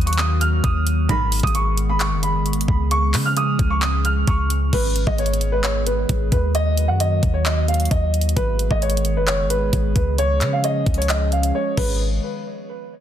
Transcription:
0.00 0.61 D#2 loud
0.00 1.06 D#3 medium
0.00 1.07 F#3 medium
0.00 1.07 A#3 medium
0.00 1.07 F#4 medium
0.00 closed hi-hat medium
0.06 0.16 C#6 medium
0.06 closed hi-hat medium
0.13 closed hi-hat medium
0.18 0.36 D#6 medium
0.18 clap loud
0.18 closed hi-hat medium
0.41 0.59 F6 medium
0.41 closed hi-hat medium
0.64 1.07 D#2 loud
0.64 1.06 D#6 medium
0.64 kick loud
0.64 closed hi-hat medium
0.87 closed hi-hat medium
1.09 1.42 G#1 loud
1.09 1.29 B1 loud
1.09 1.29 G#2 loud
1.09 1.29 D#3 loud
1.09 2.89 D#3 medium
1.09 4.69 G#3 medium
1.09 2.89 B3 medium
1.09 4.69 G#4 medium
1.09 1.41 B5 loud
1.09 kick loud
1.09 closed hi-hat medium
1.32 closed hi-hat soft
1.32 open hi-hat medium
1.40 2.13 G#1 loud
1.40 1.52 D#6 medium
1.40 kick loud
1.40 closed hi-hat medium
1.47 closed hi-hat medium
1.55 1.87 C#6 medium
1.55 closed hi-hat medium
1.77 closed hi-hat medium
1.89 1.98 B5 medium
2.00 2.18 C#6 medium
2.00 clap loud
2.00 closed hi-hat medium
2.12 2.41 F#1 loud
2.23 2.66 B5 medium
2.23 closed hi-hat medium
2.40 2.67 G#1 loud
2.46 closed hi-hat medium
2.53 closed hi-hat medium
2.61 closed hi-hat medium
2.68 3.15 C#2 loud
2.68 2.86 B5 medium
2.68 kick loud
2.91 4.71 F3 medium
2.91 4.71 C#4 medium
2.91 3.23 C#6 loud
2.91 closed hi-hat medium
3.14 3.57 C#3 loud
3.14 clap medium
3.14 open hi-hat medium
3.25 3.34 F6 medium
3.37 3.69 D#6 medium
3.37 closed hi-hat medium
3.59 4.25 C#2 loud
3.59 kick loud
3.59 closed hi-hat medium
3.70 3.79 C#6 medium
3.82 4.00 D#6 medium
3.82 clap loud
3.82 closed hi-hat medium
4.05 4.23 F6 medium
4.05 closed hi-hat medium
4.27 4.71 C#2 loud
4.27 4.70 C#6 medium
4.27 kick loud
4.27 closed hi-hat medium
4.50 closed hi-hat medium
4.73 5.06 G#1 loud
4.73 8.33 D#3 medium
4.73 6.53 G#3 medium
4.73 6.53 B3 medium
4.73 6.53 G#4 medium
4.73 5.05 B4 medium
4.73 kick loud
4.73 closed hi-hat medium
4.73 crash loud
4.96 closed hi-hat medium
5.07 6.05 G#1 loud
5.07 5.16 D#5 medium
5.07 kick loud
5.18 5.51 C#5 medium
5.18 closed hi-hat medium
5.26 closed hi-hat medium
5.34 closed hi-hat medium
5.41 closed hi-hat medium
5.52 5.61 B4 medium
5.63 5.81 C#5 medium
5.63 clap loud
5.63 closed hi-hat medium
5.87 6.29 B4 medium
5.87 closed hi-hat medium
6.09 6.31 G#1 loud
6.09 kick loud
6.09 closed hi-hat medium
6.32 6.90 D#2 loud
6.32 6.50 B4 medium
6.32 kick medium
6.32 closed hi-hat medium
6.55 8.35 F#3 medium
6.55 8.35 A#3 medium
6.55 8.35 F#4 medium
6.55 6.87 D#5 loud
6.55 closed hi-hat medium
6.77 closed hi-hat medium
6.88 7.21 F#2 loud
6.88 6.97 F#5 medium
7.00 7.32 D#5 medium
7.00 closed hi-hat medium
7.23 7.88 D#2 loud
7.23 kick loud
7.23 closed hi-hat medium
7.34 7.43 C#5 medium
7.46 7.64 D#5 medium
7.46 clap loud
7.46 closed hi-hat medium
7.68 7.86 F5 medium
7.68 closed hi-hat medium
7.74 closed hi-hat medium
7.80 closed hi-hat medium
7.85 closed hi-hat medium
7.91 8.35 D#2 loud
7.91 8.34 D#5 medium
7.91 kick loud
7.91 closed hi-hat medium
8.14 closed hi-hat medium
8.21 closed hi-hat medium
8.29 closed hi-hat medium
8.36 8.69 G#1 loud
8.36 10.17 D#3 medium
8.36 11.74 G#3 medium
8.36 10.17 B3 medium
8.36 11.74 G#4 medium
8.36 8.69 B4 loud
8.36 kick loud
8.36 closed hi-hat medium
8.59 closed hi-hat medium
8.71 9.18 G#1 loud
8.71 8.80 D#5 medium
8.71 kick loud
8.82 9.14 C#5 medium
8.82 closed hi-hat medium
8.90 closed hi-hat medium
8.97 closed hi-hat medium
9.05 closed hi-hat medium
9.16 9.46 F#1 loud
9.16 9.25 B4 medium
9.27 9.45 C#5 medium
9.27 clap loud
9.27 closed hi-hat medium
9.45 9.72 G#1 loud
9.50 9.93 B4 medium
9.50 closed hi-hat medium
9.73 9.95 G#1 loud
9.73 kick loud
9.73 closed hi-hat medium
9.95 10.43 C#2 loud
9.95 10.13 B4 medium
9.95 kick medium
9.95 closed hi-hat medium
10.18 11.76 F3 medium
10.18 11.76 C#4 medium
10.18 10.51 C#5 loud
10.18 closed hi-hat medium
10.41 10.84 C#3 loud
10.41 clap medium
10.41 closed hi-hat medium
10.53 10.62 F5 medium
10.64 10.96 D#5 medium
10.64 closed hi-hat medium
10.86 11.52 C#2 loud
10.86 kick loud
10.86 closed hi-hat soft
10.94 11.07 C#5 medium
10.94 closed hi-hat medium
11.02 closed hi-hat medium
11.09 11.27 D#5 medium
11.09 clap loud
11.09 closed hi-hat medium
11.32 11.50 F5 medium
11.32 closed hi-hat soft
11.43 closed hi-hat medium
11.55 11.76 C#5 medium
11.77 12.20 G#1 loud
11.77 11.99 D#3 medium
11.77 11.99 G#3 medium
11.77 11.99 B3 medium
11.77 11.99 G#4 medium
11.77 11.99 B4 medium
11.77 kick loud
11.77 crash medium

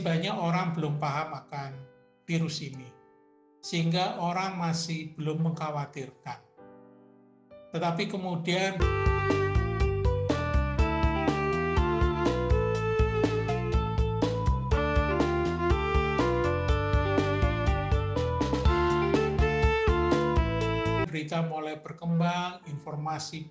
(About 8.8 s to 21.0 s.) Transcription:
8.81 9.02 G1 loud
8.81 9.81 G4 medium
8.81 9.17 A4 medium
8.81 kick medium
8.81 closed hi-hat medium
9.06 9.27 G1 medium
9.06 kick medium
9.06 closed hi-hat medium
9.18 9.56 G4 medium
9.30 9.52 G1 medium
9.30 snare loud
9.30 closed hi-hat medium
9.55 9.82 A1 medium
9.55 9.80 F4 medium
9.55 kick medium
9.55 closed hi-hat medium
9.80 10.01 G1 medium
9.80 10.05 G4 medium
9.80 kick medium
9.80 closed hi-hat medium
10.05 10.25 G1 medium
10.05 10.29 B4 medium
10.05 kick medium
10.05 closed hi-hat medium
10.29 10.50 E1 medium
10.29 10.76 D4 medium
10.29 10.76 D5 medium
10.29 snare medium
10.29 closed hi-hat medium
10.54 10.74 C2 medium
10.54 kick medium
10.54 closed hi-hat medium
10.78 10.99 D2 medium
10.78 11.30 E4 medium
10.78 11.14 A4 medium
10.78 kick medium
10.78 closed hi-hat medium
11.03 11.23 D2 medium
11.03 kick medium
11.03 closed hi-hat medium
11.16 11.52 G4 medium
11.28 11.48 D2 medium
11.28 11.79 G4 medium
11.28 snare loud
11.28 closed hi-hat medium
11.52 11.73 E2 medium
11.52 11.77 F4 medium
11.52 closed hi-hat medium
11.77 11.97 D2 loud
11.77 12.14 F4 medium
11.77 12.00 A4 medium
11.77 kick medium
11.77 closed hi-hat medium
12.01 12.22 D2 medium
12.01 12.25 A4 medium
12.01 kick medium
12.01 closed hi-hat medium
12.14 12.49 F4 medium
12.25 12.47 B1 medium
12.25 12.75 B4 medium
12.25 snare medium
12.25 closed hi-hat medium
12.50 12.91 A1 medium
12.50 13.94 A4 medium
12.50 kick medium
12.50 closed hi-hat medium
12.75 13.12 A4 medium
12.75 closed hi-hat medium
12.99 13.20 A1 medium
12.99 kick medium
12.99 closed hi-hat medium
13.12 13.47 G4 medium
13.24 13.45 A1 medium
13.24 snare loud
13.24 closed hi-hat medium
13.48 13.69 B1 medium
13.48 13.74 F4 medium
13.48 snare soft
13.48 closed hi-hat medium
13.72 13.94 A1 medium
13.72 13.97 A4 medium
13.72 kick medium
13.72 closed hi-hat medium
13.98 14.18 A1 medium
13.98 14.23 A4 medium
13.98 kick medium
13.98 closed hi-hat medium
14.22 14.43 A1 medium
14.22 14.69 B4 medium
14.22 snare medium
14.22 closed hi-hat medium
14.46 14.68 C2 medium
14.46 kick medium
14.46 closed hi-hat medium
14.71 14.92 D2 loud
14.71 15.12 D4 medium
14.71 15.07 A4 medium
14.71 kick medium
14.71 closed hi-hat medium
14.96 15.17 D2 medium
14.96 kick medium
14.96 closed hi-hat medium
15.09 15.58 F4 medium
15.09 15.46 G4 medium
15.20 15.41 D2 medium
15.20 snare loud
15.20 closed hi-hat medium
15.45 15.70 E2 medium
15.45 15.71 F4 medium
15.45 snare soft
15.45 closed hi-hat medium
15.59 15.72 F4 medium
15.70 15.91 D2 medium
15.70 16.21 G4 loud
15.70 15.94 A4 medium
15.70 kick medium
15.70 closed hi-hat medium
15.94 16.15 D2 medium
15.94 16.19 A4 medium
15.94 kick medium
15.94 closed hi-hat medium
16.18 16.40 B1 medium
16.18 16.46 F4 medium
16.18 16.66 B4 medium
16.18 snare loud
16.18 closed hi-hat medium
16.44 16.69 F1 medium
16.44 18.41 D4 medium
16.44 closed hi-hat medium
16.68 16.89 G1 medium
16.68 17.04 A4 loud
16.68 kick medium
16.68 closed hi-hat medium
16.93 17.14 G1 medium
16.93 kick medium
16.93 closed hi-hat medium
17.05 17.40 G4 medium
17.18 17.38 G1 medium
17.18 snare loud
17.18 closed hi-hat medium
17.42 17.69 A1 medium
17.42 17.67 F4 medium
17.42 kick medium
17.42 closed hi-hat medium
17.66 17.87 G1 loud
17.66 17.92 G4 medium
17.66 kick medium
17.66 closed hi-hat medium
17.91 18.12 G1 medium
17.91 18.16 A4 medium
17.91 kick medium
17.91 closed hi-hat medium
18.16 18.37 E1 medium
18.16 18.62 B4 medium
18.16 snare soft
18.41 18.61 C2 medium
18.41 snare medium
18.53 snare medium
18.65 18.86 D2 medium
18.65 19.12 F4 medium
18.65 19.00 A4 loud
18.65 kick loud
18.65 crash medium
18.90 19.10 D2 medium
18.90 closed hi-hat medium
19.02 19.37 G4 medium
19.14 19.35 D2 medium
19.14 19.26 A4 loud
19.14 snare loud
19.14 closed hi-hat medium
19.38 19.69 D2 medium
19.38 19.63 F4 medium
19.38 19.90 A4 loud
19.38 kick medium
19.38 snare soft
19.38 closed hi-hat medium
19.62 19.87 A4 medium
19.62 kick loud
19.62 closed hi-hat medium
19.87 20.08 D2 medium
19.87 20.39 F4 loud
19.87 20.12 A4 medium
19.87 kick medium
19.87 closed hi-hat medium
20.11 20.33 D2 loud
20.11 20.59 B4 medium
20.11 snare medium
20.11 closed hi-hat medium
20.36 20.77 A1 medium
20.36 21.04 E4 medium
20.36 kick loud
20.36 closed hi-hat medium
20.61 20.96 A4 medium
20.61 closed hi-hat loud
20.85 21.04 A1 medium
20.85 closed hi-hat medium
20.99 21.04 G4 medium

